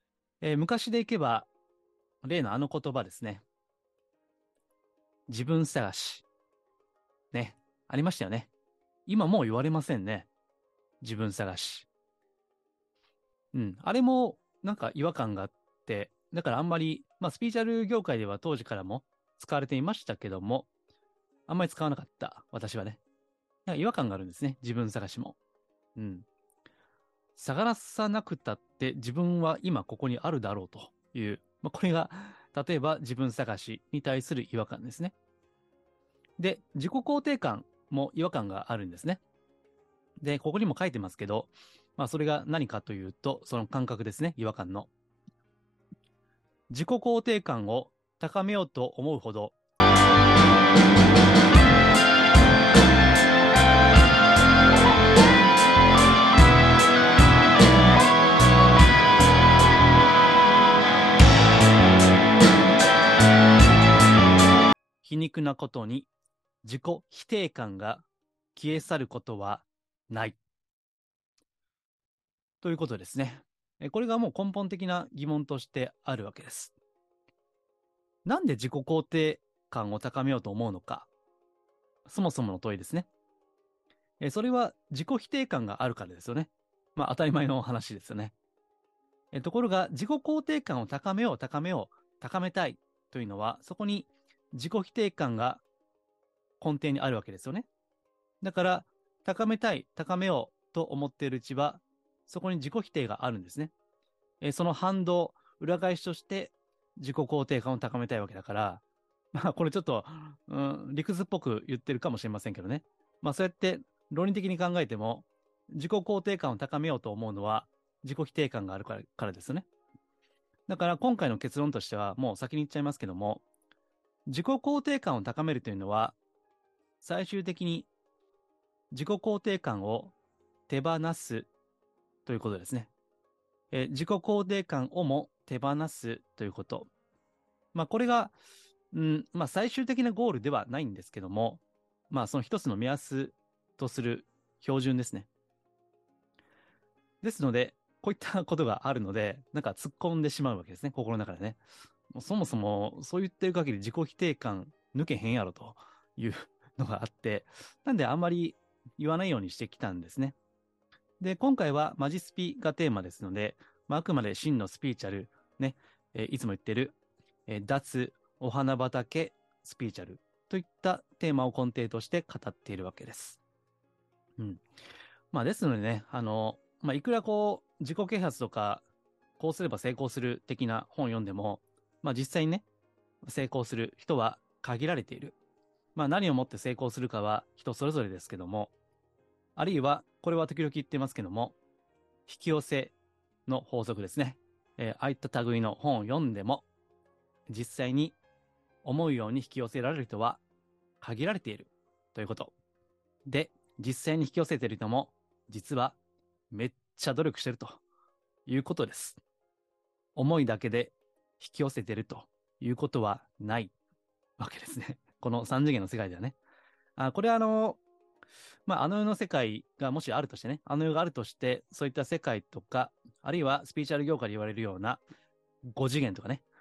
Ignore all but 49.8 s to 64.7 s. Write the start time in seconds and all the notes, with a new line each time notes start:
Already playing: G1 G2 D3 G3 B3 D4 G4 B4 D5 F#5
49.94 D3 G3 B3 D4, closed hi-hat
50.16 G1
50.34 G2 D3 G3 B3 D4, snare
50.75 snare
50.95 G1, snare
51.15 G3 B3 D4, snare
51.34 snare
51.53 F1 F3 A3 C4 F4 A4 E5 A5, kick, closed hi-hat
51.94 A3 C4 F4 F5, closed hi-hat
52.33 F1 F3 A3 C4 F4 G5, kick, closed hi-hat
52.74 C2 F3 A3 C4 F4 A5, snare, closed hi-hat
53.15 closed hi-hat
53.54 C2 A3 C4 F4 G5, closed hi-hat
53.94 F3 A3 C4 F4 F5, kick, closed hi-hat
54.36 F1 C4 F4, closed hi-hat
54.40 A3
54.73 A4, closed hi-hat
54.78 F3 A3 C4 F4
54.85 B4
54.91 A4
54.97 F1
55.16 F3 A3 C4 F4 B4, snare, closed hi-hat
55.57 closed hi-hat
55.76 F1
55.95 F4 D5, closed hi-hat
55.99 A3 C4
56.34 E5 G#5
56.38 E1 E3 G#3 B3 E4 G#4 B4, kick, closed hi-hat
56.78 G#3 B3 E4, closed hi-hat
56.96 F#5
57.17 E1 E3 G#3 B3 E4 E5, kick, closed hi-hat
57.56 G#3 B3 E4 D5, snare, closed hi-hat
57.60 B1 E3
57.96 C#5, closed hi-hat
58.38 B1 G#3 B3 E4, closed hi-hat
58.77 E3 G#3 B3 E4 B4, kick, closed hi-hat
59.19 E1 G#3 B3 E4, closed hi-hat
59.59 E3 G#3 B3 E4, closed hi-hat
59.79 E1
59.99 E3 G#3 B3 E4
60.79 G#3 B3 E4
61.19 A1 A2 E3 A3 C#4 E4 A4 E5 A5, kick, crash, maracas
61.42 maracas
61.60 A2 A3 C#4 E4, closed hi-hat, maracas
61.79 F#2
61.99 closed hi-hat, maracas
62.40 A2 E3 A3 C#4 E4, snare, closed hi-hat
62.80 E3 A3 C#4 G5, closed hi-hat, maracas
62.84 E4
63.02 maracas
63.19 A2 E4 F#5, closed hi-hat, maracas
63.23 A3 C#4
63.58 A1 A2 E3 A3 C#4 E5, kick, closed hi-hat, maracas
63.62 E4
63.82 maracas
63.99 A2 A3 C#4 E4, closed hi-hat, maracas
64.18 F#2 D5
64.39 D5, closed hi-hat, maracas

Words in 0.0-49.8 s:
えー昔でいけば、例のあの言葉ですね。自分探し。ね。ありましたよね。今もう言われませんね。自分探し。うん。あれも、なんか違和感があって、だからあんまり、まあ、スピーチャル業界では当時からも使われていましたけども、あんまり使わなかった。私はね。なんか違和感があるんですね。自分探しも。うん。探さなくたって自分は今ここにあるだろうという、まあ、これが、例えば自分探しに対する違和感ですね。で、自己肯定感も違和感があるんですね。で、ここにも書いてますけど、まあそれが何かというと、その感覚ですね、違和感の。自己肯定感を高めようと思うほど